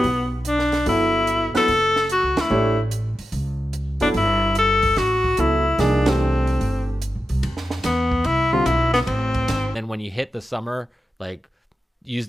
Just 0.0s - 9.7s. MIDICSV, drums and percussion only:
0, 0, Header, 1, 2, 480
1, 0, Start_track
1, 0, Tempo, 410678
1, 1010, Time_signature, 4, 2, 24, 8
1, 11392, End_track
2, 0, Start_track
2, 0, Title_t, "Drums"
2, 44, Note_on_c, 9, 46, 36
2, 161, Note_off_c, 9, 46, 0
2, 525, Note_on_c, 9, 42, 49
2, 642, Note_off_c, 9, 42, 0
2, 691, Note_on_c, 9, 38, 25
2, 807, Note_off_c, 9, 38, 0
2, 844, Note_on_c, 9, 46, 31
2, 851, Note_on_c, 9, 38, 35
2, 961, Note_off_c, 9, 46, 0
2, 968, Note_off_c, 9, 38, 0
2, 1007, Note_on_c, 9, 46, 44
2, 1124, Note_off_c, 9, 46, 0
2, 1488, Note_on_c, 9, 42, 49
2, 1605, Note_off_c, 9, 42, 0
2, 1810, Note_on_c, 9, 46, 36
2, 1816, Note_on_c, 9, 38, 51
2, 1927, Note_off_c, 9, 46, 0
2, 1932, Note_off_c, 9, 38, 0
2, 1965, Note_on_c, 9, 46, 40
2, 2082, Note_off_c, 9, 46, 0
2, 2292, Note_on_c, 9, 38, 32
2, 2409, Note_off_c, 9, 38, 0
2, 2448, Note_on_c, 9, 42, 47
2, 2565, Note_off_c, 9, 42, 0
2, 2767, Note_on_c, 9, 51, 51
2, 2773, Note_on_c, 9, 38, 68
2, 2884, Note_off_c, 9, 51, 0
2, 2890, Note_off_c, 9, 38, 0
2, 3405, Note_on_c, 9, 42, 52
2, 3522, Note_off_c, 9, 42, 0
2, 3725, Note_on_c, 9, 46, 38
2, 3842, Note_off_c, 9, 46, 0
2, 3883, Note_on_c, 9, 46, 39
2, 4000, Note_off_c, 9, 46, 0
2, 4361, Note_on_c, 9, 42, 47
2, 4478, Note_off_c, 9, 42, 0
2, 4677, Note_on_c, 9, 46, 32
2, 4794, Note_off_c, 9, 46, 0
2, 4841, Note_on_c, 9, 46, 39
2, 4958, Note_off_c, 9, 46, 0
2, 5321, Note_on_c, 9, 42, 45
2, 5437, Note_off_c, 9, 42, 0
2, 5639, Note_on_c, 9, 46, 39
2, 5647, Note_on_c, 9, 36, 58
2, 5756, Note_off_c, 9, 46, 0
2, 5764, Note_off_c, 9, 36, 0
2, 5801, Note_on_c, 9, 46, 38
2, 5807, Note_on_c, 9, 38, 35
2, 5918, Note_off_c, 9, 46, 0
2, 5924, Note_off_c, 9, 38, 0
2, 6128, Note_on_c, 9, 36, 44
2, 6245, Note_off_c, 9, 36, 0
2, 6280, Note_on_c, 9, 42, 50
2, 6396, Note_off_c, 9, 42, 0
2, 6763, Note_on_c, 9, 46, 42
2, 6769, Note_on_c, 9, 38, 35
2, 6880, Note_off_c, 9, 46, 0
2, 6886, Note_off_c, 9, 38, 0
2, 7083, Note_on_c, 9, 51, 58
2, 7089, Note_on_c, 9, 38, 63
2, 7200, Note_off_c, 9, 51, 0
2, 7206, Note_off_c, 9, 38, 0
2, 7565, Note_on_c, 9, 46, 35
2, 7682, Note_off_c, 9, 46, 0
2, 7725, Note_on_c, 9, 46, 37
2, 7842, Note_off_c, 9, 46, 0
2, 8201, Note_on_c, 9, 42, 47
2, 8317, Note_off_c, 9, 42, 0
2, 8521, Note_on_c, 9, 46, 31
2, 8638, Note_off_c, 9, 46, 0
2, 8684, Note_on_c, 9, 51, 55
2, 8801, Note_off_c, 9, 51, 0
2, 8845, Note_on_c, 9, 38, 29
2, 8962, Note_off_c, 9, 38, 0
2, 9005, Note_on_c, 9, 38, 39
2, 9122, Note_off_c, 9, 38, 0
2, 9158, Note_on_c, 9, 44, 54
2, 9158, Note_on_c, 9, 51, 65
2, 9164, Note_on_c, 9, 38, 35
2, 9275, Note_off_c, 9, 44, 0
2, 9275, Note_off_c, 9, 51, 0
2, 9281, Note_off_c, 9, 38, 0
2, 9485, Note_on_c, 9, 36, 47
2, 9602, Note_off_c, 9, 36, 0
2, 9635, Note_on_c, 9, 51, 52
2, 9751, Note_off_c, 9, 51, 0
2, 10119, Note_on_c, 9, 44, 45
2, 10119, Note_on_c, 9, 51, 65
2, 10236, Note_off_c, 9, 44, 0
2, 10236, Note_off_c, 9, 51, 0
2, 10445, Note_on_c, 9, 51, 37
2, 10450, Note_on_c, 9, 38, 40
2, 10561, Note_off_c, 9, 51, 0
2, 10567, Note_off_c, 9, 38, 0
2, 10602, Note_on_c, 9, 51, 56
2, 10719, Note_off_c, 9, 51, 0
2, 10920, Note_on_c, 9, 51, 36
2, 10928, Note_on_c, 9, 36, 41
2, 11037, Note_off_c, 9, 51, 0
2, 11045, Note_off_c, 9, 36, 0
2, 11082, Note_on_c, 9, 44, 55
2, 11082, Note_on_c, 9, 51, 74
2, 11088, Note_on_c, 9, 38, 38
2, 11199, Note_off_c, 9, 44, 0
2, 11199, Note_off_c, 9, 51, 0
2, 11204, Note_off_c, 9, 38, 0
2, 11392, End_track
0, 0, End_of_file